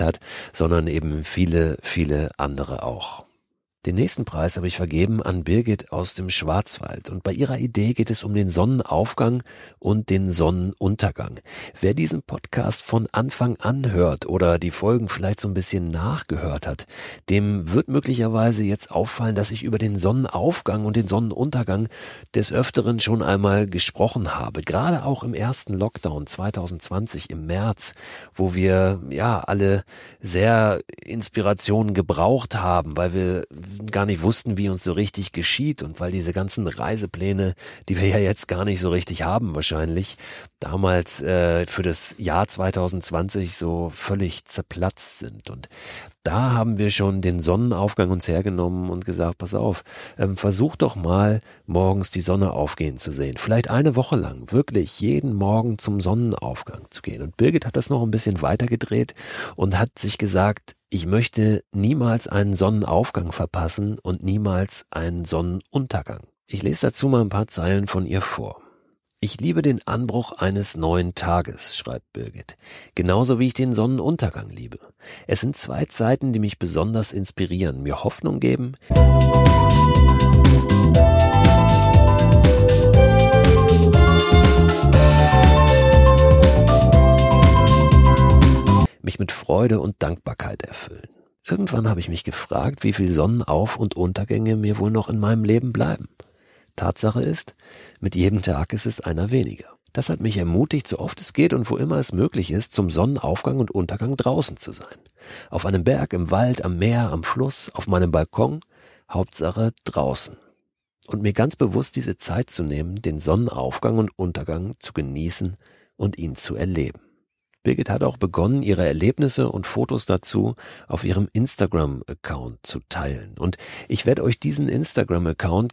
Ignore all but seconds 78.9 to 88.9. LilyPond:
<<
  \new Staff \with { instrumentName = "Violin section" } { \time 4/4 \key d \dorian \tempo 4 = 120 <b' b''>2.~ <b' b''>8 r8 | <a' a''>2.~ <a' a''>8 r8 | <g' g''>4. r8 <f' f''>4. r8 | <a' a''>2.~ <a' a''>8 r8 |
<c'' c'''>2.~ <c'' c'''>8 r8 | }
  \new Staff \with { instrumentName = "Vibraphone" } { \time 4/4 \key d \dorian e''4. r2 r8 | e''8 g''8 e''4 d''4 b'8 b'8 | c''8. a'8. gis'2 r8 | d''8 fis''8 d''8 c''4 c''8 d''8 e''8~ |
e''4. r2 r8 | }
  \new Staff \with { instrumentName = "Clean electric guitar" } { \time 4/4 \key d \dorian <e' g' b'>8 r16 <e' g' b'>16 r16 <e' g' b'>8 r8 <e' g' b'>16 <e' g' b'>16 r8. <e' g' c''>8 | <d' g' b'>8 r16 <d' g' b'>16 r16 <d' g' b'>8 r8 <d' g' b'>16 <d' g' b'>16 r8. <d' g' d''>8 | <d' g' c''>8 r16 <d' g' c''>16 r16 <d' g' c''>8 r8 <f' gis' d''>16 <f' gis' d''>16 r8. <f' gis' e''>8 | <d' fis' c''>8 r16 <d' fis' c''>16 r16 <d' fis' c''>8 r8 <d' fis' c''>16 <d' fis' c''>16 r8. <d' fis' d''>8 |
<e' g' b'>8 r16 <e' g' b'>16 r16 <e' g' b'>8 r8 <e' g' b'>16 <e' g' b'>16 r8. <e' g' c''>8 | }
  \new Staff \with { instrumentName = "Tonewheel organ" } { \time 4/4 \key d \dorian <c g b e'>1 | <e b d' g'>1 | <a c' g'>2 <e d' f' gis'>2 | <d a c' fis'>1 |
<b, c g e'>1 | }
  \new Staff \with { instrumentName = "Fingered electric bass" } { \clef bass \time 4/4 \key d \dorian c,8. c,16 g,,8 d,8 c,8 c,8 c16 r16 g,16 dis,16 | e,,8. g,,16 a,,8 g,,8 g,,8 a,,8 r16 g,,16 g,,16 gis,,16 | a,,8. a,,16 g,,8 e,8 e,,16 e,16 r16 e,16 r16 e,16 r16 cis,16 | d,8. c,16 d,8 c,8 c,8 d,8 r16 a,,16 bes,,16 b,,16 |
c,8. c,16 g,,8 d,8 c,8 c,8 c16 r16 g,16 dis,16 | }
  \new DrumStaff \with { instrumentName = "Drums" } \drummode { \time 4/4 <hh bd>8 hh16 hh16 <hh bd sn>8 hho16 hh16 <hh bd>16 hh16 hh16 <hh bd>16 <hh bd sn>8 hho16 hh16 | <hh bd>8 hh16 hh16 <hh bd sn>8 hho16 hh16 <hh bd>16 hh16 hh16 <hh bd>16 <hh bd sn>8 hho16 hh16 | <hh bd>8 hh16 hh16 <hh bd sn>16 hh16 hho16 hh16 <hh bd>8 hh16 <hh bd sn>16 <hh bd sn>16 hh16 hho16 hh16 | <cymc hh bd>8 hh16 hh16 <hh bd sn>8 hho16 hh16 <hh bd>16 hh16 hh16 <hh bd>16 <hh bd sn>8 hho16 hh16 |
<hh bd>8 hh16 hh16 <hh bd sn>8 hho16 hh16 <hh bd>16 hh16 hh16 <hh bd>16 <hh bd sn>8 hho16 hh16 | }
>>